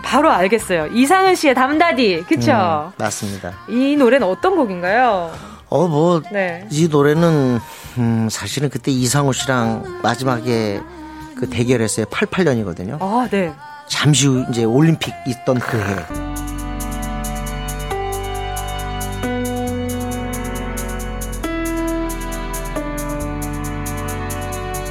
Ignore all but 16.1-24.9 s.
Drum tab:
SH |x-xxx-xxx-xxx-xx|x-xxx-xxx-xxx-xx|x-xxx-xxx-xxx-xx|x-xxx-xxx-xxx-xx|

SH |x-xxx-xxx-xxx-xx|